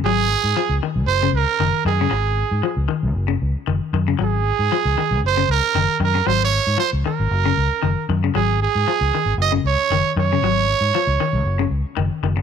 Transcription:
X:1
M:4/4
L:1/16
Q:"Swing 16ths" 1/4=116
K:Abmix
V:1 name="Trumpet"
A6 z2 c2 B4 A2- | A6 z8 z2 | A8 c2 B4 B2 | c d3 c2 B8 z2 |
A2 A6 e2 d4 d2- | d8- d2 z6 |]
V:2 name="Clean electric guitar" clef=bass
G,2 z2 F,2 E,2 z D,2 z E,2 E, D, | z4 F,2 E,2 z D,2 z E,2 E, D, | G,2 z2 F,2 E,2 z D,2 z E,2 E, z | G,2 z2 F,2 E,2 z D,2 z E,2 E, D, |
G,2 z2 F,2 E,2 z D,2 z E,2 E, D, | G,2 z2 F,2 E,2 z D,2 z E,2 E, z |]
V:3 name="Fingered electric bass" clef=bass
A,,,3 A,, z D,, z D,, G,,,2 D,, z G,,, z G,,2 | A,,,3 A,, z D,, z D,, G,,,2 D,, z G,,, z G,,2 | A,,,3 A,, z D,, z D,, G,,,2 D,, z G,,, z G,,2 | A,,,3 A,, z D,, z A,,, G,,,2 D,, z G,,, z G,,2 |
A,,,3 A,, z D,, z A,,, G,,,2 D,, z G,,, z G,,2 | A,,,3 A,, z D,, z D,, G,,,2 D,, z G,,, z G,,,2 |]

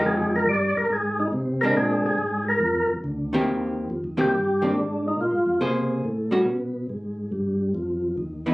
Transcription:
X:1
M:4/4
L:1/8
Q:"Swing" 1/4=140
K:Eb
V:1 name="Tonewheel organ"
A B d B A E z B | A A2 B2 z3 | z3 G2 D2 E | F2 z6 |
z8 |]
V:2 name="Hollow-body jazz guitar"
[F,A,EG]2 z4 z [A,CD]- | [A,CD]2 z4 z [E,B,CG]- | [E,B,CG]2 z [E,B,CG] z [E,B,CG] z2 | z2 [B,Ac]2 z [G,^C^F] z2 |
z6 z [_F,_CE] |]
V:3 name="Tonewheel organ" clef=bass
F,,2 G,, G,, A,,2 C,2 | B,, B,, A,,2 F,, F,, D,,2 | E,,2 (3F,, E,, C,, G,,2 A,,2 | (3B,, A,, F,, C,2 =A,,2 =B,,2 |
A,,2 G,,2 F,,2 E,,2 |]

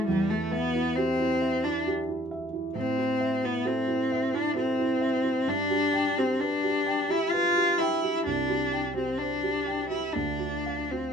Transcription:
X:1
M:3/4
L:1/16
Q:1/4=66
K:Ephr
V:1 name="Grand piano"
E,, E e E G E e E G E e E | [K:Am] A,, E e E A E e E A E e E | G,, G g G B G g G B G g G | C,, G g G c G g G D,, F f F |]
V:2 name="Cello"
G, A, B,2 C3 D z4 | [K:Am] C3 B, C3 D C4 | D3 C D3 E F2 E2 | D3 C D3 E D3 C |]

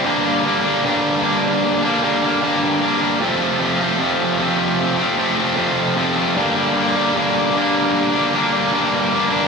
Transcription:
X:1
M:4/4
L:1/16
Q:1/4=76
K:Gdor
V:1 name="Distorted electric guitar"
[G,,D,G,B,D] [G,B,D] [D,G,B,D] [G,B,D] [G,,D,G,B,D]2 [D,G,B,D]3 [G,B,D] [D,G,B,D] [G,B,D] [G,,D,G,B,D]2 [D,G,B,D] [G,B,D] | [F,,C,F,A,C] [F,A,C] [C,F,A,C] [F,A,C] [F,,C,F,A,C]2 [C,F,A,C]3 [F,A,C] [C,F,A,C] [F,A,C] [F,,C,F,A,C]2 [C,F,A,C] [F,A,C] | [G,,D,G,B,D] [G,B,D] [D,G,B,D] [G,B,D] [G,,D,G,B,D]2 [D,G,B,D]3 [G,B,D] [D,G,B,D] [G,B,D] [G,,D,G,B,D]2 [D,G,B,D] [G,B,D] |]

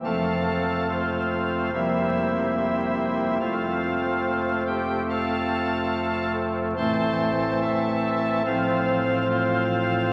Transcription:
X:1
M:4/4
L:1/8
Q:1/4=72
K:F
V:1 name="Pipe organ"
[Afa]2 [Fcf]2 [Ece]2 [Ece]2 | [Fcf]3 [Gg] [Afa]3 z | [cac']2 [Aea]2 [Fcf]2 [Fcf]2 |]
V:2 name="Pipe organ" clef=bass
[F,,,F,,F,A,C]4 [F,,,F,,G,B,C]4 | [F,,,F,,F,A,C]8 | [A,,,A,,E,A,C]4 [A,,,A,,F,C]4 |]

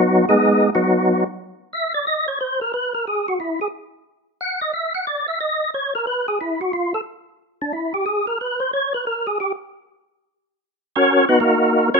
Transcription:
X:1
M:4/4
L:1/8
Q:"Swing" 1/4=180
K:G#m
V:1 name="Tonewheel organ"
[F,B,DF] [G,B,DG]3 [F,B,DF]3 z | z2 e =d ^d c ^B A | B A G F E G z2 | z2 f d e f =d e |
d2 c A B G E F | ^E =A z3 =D =E =G | G A B ^B c =B A G | =G z6 z |
z [CFAc]2 [B,DFB] [A,DFA]3 [CFAc] |]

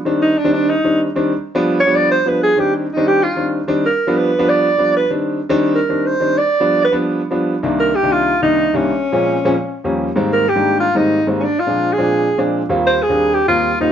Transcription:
X:1
M:4/4
L:1/16
Q:1/4=190
K:Cm
V:1 name="Alto saxophone"
z2 E2 D2 D2 E4 z4 | z6 _d2 =d2 c2 =B2 A2 | G2 C2 E2 G2 F4 z4 | B4 =B4 d6 B2 |
z8 B4 c4 | d6 =B2 z8 | z2 B2 G2 F4 E4 _D2- | _D12- D2 z2 |
z2 B2 G4 F2 E4 z3/2 _D/2 | D2 F4 A8 z2 | z2 c2 A4 G2 F4 E2 |]
V:2 name="Grand piano" clef=bass
[E,G,CD]4 z [E,G,CD]3 z2 [E,G,CD]3 z [E,G,CD]2 | z3 [F,G,=B,D]3 z [F,G,B,D]3 z2 [F,G,B,D]3 z | [E,G,CD]4 z [E,G,CD]3 z2 [E,G,CD]3 z [E,G,CD]2 | z3 [F,G,=B,D]3 z [F,G,B,D]3 z2 [F,G,B,D]3 z |
[E,G,CD]4 z [E,G,CD]3 z2 [E,G,CD]3 z [E,G,CD]2 | z3 [F,G,=B,D]3 z [F,G,B,D]3 z2 [F,G,B,D]3 z | [C,,E,G,B,D]4 z [C,,E,G,B,D]3 z2 [C,,E,G,B,D]3 z [C,,E,G,B,D]2 | z3 [B,,F,A,C_D]3 z [B,,F,A,CD] z4 [E,,F,G,B,D]3 z |
[A,,E,G,B,C]4 z [A,,E,G,B,D]3 z2 [A,,E,G,B,C]3 z [A,,E,G,B,C]2 | z3 [B,,F,A,CD]3 z [B,,F,A,CD]3 z2 [B,,F,A,CD]3 z | [E,,G,B,CF]4 z [E,,G,B,CD]3 z2 [E,,G,B,CF]3 z [E,,G,B,CF]2 |]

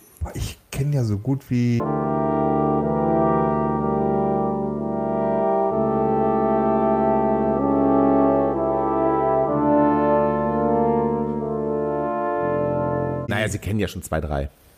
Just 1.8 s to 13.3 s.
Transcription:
X:1
M:4/4
L:1/8
Q:1/4=63
K:Dm
V:1 name="Cornet"
B2 B2 B z B2 | A4 A2 A2 | A3 z A4 |]
V:2 name="Flugelhorn"
G2 G2 G z G2 | G4 G2 G2 | F3 z F4 |]
V:3 name="Euphonium"
E2 E2 E z E2 | E4 E2 E2 | D3 z D4 |]
V:4 name="Trombone"
D,2 E, z G,2 G,2 | A,4 ^C2 E2 | D z B,2 A,2 z2 |]
V:5 name="Tuba" clef=bass
D,,6- D,, z | ^C,,8 | D,,4- D,, z F,,,2 |]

